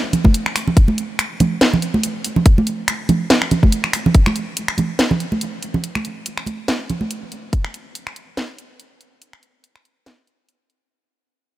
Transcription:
0.13 closed hi-hat medium
0.13 low conga medium
0.24 kick medium
0.24 high conga loud
0.34 closed hi-hat medium
0.46 finger snap medium
0.56 finger snap medium
0.56 open hi-hat medium
0.68 low conga medium
0.77 kick loud
0.77 closed hi-hat medium
0.88 high conga medium
0.98 closed hi-hat medium
1.19 finger snap medium
1.19 closed hi-hat medium
1.40 closed hi-hat medium
1.40 high conga medium
1.40 low conga medium
1.61 snare loud
1.61 closed hi-hat medium
1.74 low conga medium
1.82 closed hi-hat medium
1.94 high conga medium
2.03 closed hi-hat medium
2.24 open hi-hat loud
2.36 low conga medium
2.46 kick loud
2.46 closed hi-hat medium
2.58 high conga medium
2.67 closed hi-hat medium
2.88 finger snap medium
2.88 closed hi-hat medium
3.09 closed hi-hat medium
3.09 high conga medium
3.09 low conga medium
3.30 snare loud
3.30 closed hi-hat medium
3.42 finger snap medium
3.51 closed hi-hat medium
3.51 low conga medium
3.63 kick medium
3.63 high conga medium
3.72 closed hi-hat medium
3.84 finger snap medium
3.93 finger snap medium
3.93 open hi-hat loud
4.06 low conga medium
4.15 kick loud
4.15 closed hi-hat medium
4.26 finger snap medium
4.26 high conga medium
4.36 closed hi-hat medium
4.57 closed hi-hat medium
4.68 finger snap medium
4.78 closed hi-hat medium
4.78 high conga medium
4.78 low conga medium
4.99 snare loud
4.99 closed hi-hat medium
5.11 low conga loud
5.20 closed hi-hat medium
5.32 high conga medium
5.41 closed hi-hat medium
5.62 closed hi-hat medium
5.74 low conga medium
5.84 closed hi-hat medium
5.95 finger snap medium
5.95 high conga medium
6.05 closed hi-hat medium
6.26 closed hi-hat medium
6.38 finger snap medium
6.46 closed hi-hat medium
6.46 high conga medium
6.68 snare loud
6.68 closed hi-hat medium
6.90 closed hi-hat medium
6.90 low conga medium
7.01 high conga medium
7.11 closed hi-hat medium
7.32 closed hi-hat medium
7.53 kick loud
7.53 closed hi-hat medium
7.65 finger snap medium
7.74 closed hi-hat medium
7.95 closed hi-hat medium
8.07 finger snap medium
8.16 closed hi-hat medium
8.37 snare loud
8.37 closed hi-hat medium
8.58 closed hi-hat medium
8.80 closed hi-hat medium
9.01 closed hi-hat medium
9.22 closed hi-hat medium
9.33 finger snap medium
9.43 closed hi-hat medium
9.64 closed hi-hat medium
9.76 finger snap medium
9.85 closed hi-hat medium
10.06 snare loud
10.06 closed hi-hat medium
10.27 closed hi-hat soft
10.49 closed hi-hat medium
10.70 closed hi-hat medium

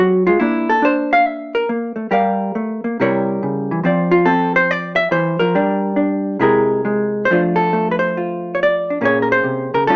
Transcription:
0.00 0.28 F#3 medium
0.00 0.27 C4 soft
0.00 0.26 F#4 medium
0.27 0.41 G#3 medium
0.27 0.41 F4 medium
0.40 1.68 A#3 medium
0.40 0.81 D4 soft
0.40 0.70 E4 medium
0.70 0.84 A4 medium
0.82 1.69 D4 medium
0.82 1.14 C5 medium
1.13 1.27 F5 loud
1.27 1.56 E5 medium
1.55 1.69 A#4 medium
1.69 1.95 A#3 medium
1.96 2.10 A3 medium
2.11 2.55 G3 medium
2.11 2.96 G4 medium
2.11 2.97 A#4 medium
2.11 2.97 F5 medium
2.55 2.84 A3 medium
2.84 2.98 A#3 medium
3.00 3.42 C3 medium
3.00 3.84 G3 medium
3.00 3.84 E4 medium
3.00 3.84 A#4 medium
3.00 3.84 C#5 medium
3.43 3.71 C#3 medium
3.71 3.83 E3 medium
3.83 5.11 F3 medium
3.83 4.24 C4 soft
3.83 4.10 F4 medium
3.83 4.25 D5 soft
4.11 4.26 F4 medium
4.25 5.53 C4 medium
4.25 4.55 A4 medium
4.56 4.71 C5 loud
4.71 4.95 D5 medium
4.96 5.11 E5 loud
5.11 5.40 E3 medium
5.11 5.41 C5 medium
5.39 5.55 F3 medium
5.39 5.97 A#4 medium
5.55 6.40 G3 medium
5.55 5.95 D4 medium
5.96 6.39 D4 medium
6.39 7.27 C3 medium
6.39 6.84 G#3 medium
6.39 7.27 E4 medium
6.39 7.28 G#4 medium
6.39 7.25 A#4 medium
6.85 7.27 G#3 medium
7.25 7.41 C5 medium
7.30 9.01 F3 medium
7.30 7.72 A3 soft
7.30 8.89 D4 soft
7.30 8.17 F4 soft
7.56 7.91 A4 medium
7.73 9.01 A3 medium
7.91 7.99 B4 medium
7.99 8.53 C5 medium
8.17 9.01 F4 soft
8.55 8.59 C#5 medium
8.63 9.04 D5 medium
8.90 9.02 D4 soft
9.01 9.43 A#2 medium
9.01 9.89 A#3 soft
9.01 9.86 C#4 soft
9.01 9.87 G#4 soft
9.05 9.22 C#5 medium
9.22 9.31 A#4 medium
9.32 9.74 C5 medium
9.44 9.73 C3 medium
9.74 9.88 C#3 medium
9.74 9.87 A#4 medium
9.87 9.95 D#3 medium
9.87 9.95 G3 soft
9.87 9.95 C#4 soft
9.87 9.95 F4 soft
9.87 9.95 A4 medium

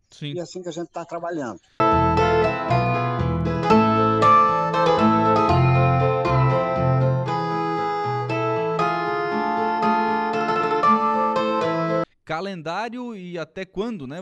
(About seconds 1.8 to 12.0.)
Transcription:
1.80 1.90 A3 medium
1.80 2.14 E4 medium
1.80 2.16 A4 loud
1.91 2.45 E1 loud
1.91 2.41 E3 medium
2.17 2.41 E4 soft
2.17 2.42 F4 medium
2.17 2.41 G#4 soft
2.17 2.41 A4 medium
2.17 2.41 B4 medium
2.41 2.67 C4 medium
2.41 2.83 E4 soft
2.41 2.67 E4 medium
2.41 2.83 G#4 soft
2.41 2.83 B4 medium
2.68 2.86 B1 loud
2.68 3.17 B2 medium
2.68 3.17 B3 medium
2.68 3.17 F4 medium
2.94 3.34 E4 medium
2.94 3.34 G#4 soft
2.94 3.35 B4 medium
3.18 3.54 E1 loud
3.18 3.69 E3 medium
3.45 3.65 E4 medium
3.45 3.65 G#4 soft
3.45 3.66 B4 soft
3.63 3.69 G#4 medium
3.63 3.70 B4 medium
3.70 4.23 A1 loud
3.70 4.19 A3 medium
3.70 4.18 E4 medium
3.70 4.22 A4 medium
3.95 4.20 E4 medium
3.95 4.21 A4 soft
3.95 4.20 C5 medium
4.21 4.62 E4 soft
4.21 4.69 A4 medium
4.21 4.62 A4 soft
4.21 4.62 C5 medium
4.21 4.69 D5 loud
4.45 4.63 E2 medium
4.45 4.97 E3 medium
4.72 5.13 E4 medium
4.72 4.84 A4 medium
4.72 5.14 A4 soft
4.72 4.85 C5 medium
4.72 5.14 C5 soft
4.86 4.97 G#4 medium
4.86 4.97 B4 medium
4.97 5.33 A1 loud
4.97 5.48 A3 medium
4.97 5.33 E4 medium
4.97 5.35 A4 medium
5.25 5.45 E4 medium
5.25 5.44 A4 soft
5.25 5.45 C5 medium
5.35 5.47 E4 medium
5.35 5.49 G#4 medium
5.48 6.02 F1 loud
5.48 5.98 F3 medium
5.48 6.21 C4 medium
5.48 6.21 F4 medium
5.74 5.98 F4 soft
5.74 5.99 A4 soft
5.74 5.99 C5 medium
5.99 6.40 F4 medium
5.99 6.40 A4 soft
5.99 6.41 C5 medium
6.25 6.43 C2 medium
6.25 6.75 C3 medium
6.25 6.98 C4 medium
6.25 6.97 E4 medium
6.49 6.74 F3 medium
6.49 6.91 A4 soft
6.49 6.91 C5 medium
6.76 7.12 F1 medium
6.76 7.25 F3 medium
7.00 7.21 F4 soft
7.00 7.22 A4 soft
7.00 7.21 C5 soft
7.26 7.76 E3 medium
7.26 8.25 G#4 medium
7.26 8.29 B4 medium
7.51 7.76 E4 soft
7.51 7.76 G#4 soft
7.51 7.77 B4 soft
7.77 8.18 E4 soft
7.77 8.18 G#4 soft
7.77 8.19 B4 soft
8.04 8.53 B2 medium
8.28 8.70 E4 soft
8.28 8.77 E4 medium
8.28 8.77 A4 medium
8.28 8.71 B4 soft
8.56 9.05 E3 medium
8.79 9.01 E4 soft
8.79 9.78 F4 medium
8.79 9.78 G#4 medium
8.79 9.01 G#4 soft
8.79 9.02 B4 soft
9.06 9.31 D3 medium
9.31 9.73 A3 soft
9.31 9.56 D4 soft
9.31 9.56 F4 soft
9.57 9.98 D4 soft
9.57 9.98 F4 soft
9.57 9.99 A4 soft
9.81 10.33 A3 medium
9.81 10.29 F4 medium
9.81 10.30 G#4 medium
10.07 10.49 D4 soft
10.07 10.49 F4 soft
10.07 10.49 A4 soft
10.33 10.83 D3 medium
10.33 10.81 F4 medium
10.33 10.39 A4 medium
10.41 10.47 A4 medium
10.48 10.54 A4 medium
10.56 10.80 F4 soft
10.56 10.62 A4 medium
10.60 10.80 D4 soft
10.60 10.80 A4 soft
10.60 10.70 A4 medium
10.71 10.79 A4 medium
10.83 11.36 A3 medium
10.83 11.32 A4 medium
10.83 11.32 D5 medium
11.12 11.36 E4 soft
11.12 11.37 A4 soft
11.12 11.37 C5 soft
11.36 11.78 E4 soft
11.36 11.60 A4 medium
11.36 11.78 A4 soft
11.36 11.60 C5 medium
11.36 11.78 C5 soft
11.60 12.04 E3 medium
11.60 12.04 E4 medium
11.60 12.04 B4 medium
11.88 12.04 E4 soft
11.88 12.04 A4 soft
11.88 12.04 C5 medium

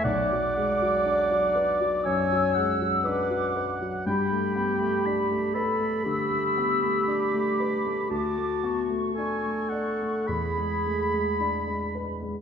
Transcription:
0.04 2.01 B1 soft
0.04 2.08 D5 medium
0.04 0.54 F#5 soft
0.04 2.06 D6 medium
0.32 0.72 F#3 soft
0.55 0.81 G#3 soft
0.55 1.76 F#5 soft
0.82 1.22 F#3 soft
1.06 1.46 D4 soft
1.31 1.71 F#3 soft
1.55 1.95 B4 soft
1.81 2.21 F#3 soft
2.05 2.46 F#2 soft
2.05 2.79 C#5 medium
2.05 2.56 G#5 medium
2.05 3.05 E6 medium
2.32 2.71 F#3 soft
2.55 2.81 G#3 soft
2.55 4.06 F#5 medium
2.81 3.21 F#3 soft
3.04 3.46 D4 soft
3.04 3.52 B4 medium
3.04 3.76 D6 medium
3.30 3.71 F#3 soft
3.56 3.96 B4 soft
3.81 4.06 F#3 soft
4.06 6.03 G2 soft
4.06 5.56 G4 medium
4.06 5.07 G5 soft
4.06 6.03 B5 soft
4.32 4.72 A3 soft
4.56 4.81 B3 soft
4.80 5.21 A3 soft
5.06 5.46 D4 soft
5.06 5.55 B5 soft
5.31 5.71 A3 soft
5.54 6.06 A4 medium
5.54 5.96 B4 soft
5.54 8.07 B5 medium
5.80 6.21 A3 soft
6.05 6.47 D3 soft
6.05 8.11 G4 medium
6.05 7.09 E6 soft
6.31 6.73 A3 soft
6.58 6.83 B3 soft
6.84 7.25 A3 soft
7.08 7.49 D4 soft
7.08 8.11 D6 soft
7.34 7.75 A3 soft
7.60 8.01 B4 soft
7.85 8.11 A3 soft
8.09 10.23 D2 soft
8.09 9.14 F#4 medium
8.09 8.86 A5 soft
8.09 8.63 D6 soft
8.37 8.80 A3 soft
8.63 8.90 B3 soft
8.63 10.28 C#6 soft
8.90 9.33 A3 soft
9.15 9.61 D4 soft
9.15 10.29 A4 medium
9.15 9.70 G#5 soft
9.45 9.89 A3 soft
9.69 10.17 D5 soft
9.69 10.29 F#5 soft
10.02 10.29 A3 soft
10.27 12.41 E2 soft
10.27 11.95 G#4 medium
10.27 12.15 B5 soft
10.57 11.02 G#3 soft
10.86 11.13 A3 soft
11.14 11.57 G#3 soft
11.41 11.84 D4 soft
11.68 12.11 G#3 soft
11.95 12.38 B4 soft
12.22 12.41 G#3 soft

